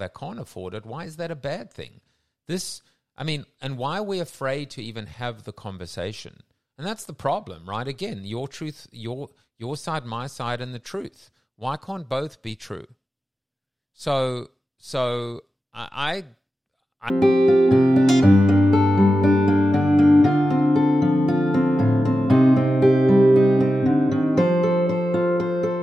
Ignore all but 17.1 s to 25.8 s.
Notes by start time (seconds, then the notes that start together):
Already playing: F3 C4 F4 G4
17.22 G4
17.48 F4
17.71 C3 G4
17.96 D4
18.09 F4
18.22 G2 D4
18.49 A#3
18.73 A4
18.98 G3
19.23 D4
19.48 A#3
19.74 D3 D4
19.99 A#3
20.24 D3 F4
20.50 C4
20.76 A4
21.02 F3
21.28 F4
21.54 C4
21.79 A2 F4
22.05 C4
22.30 C3 D#4
22.56 C4
22.82 G4
23.09 G3
23.36 D#4
23.60 C4
23.86 D3
24.11 D#3
24.37 F3 C5
24.63 A4
24.89 C5
25.14 F4
25.40 C5
25.63 A4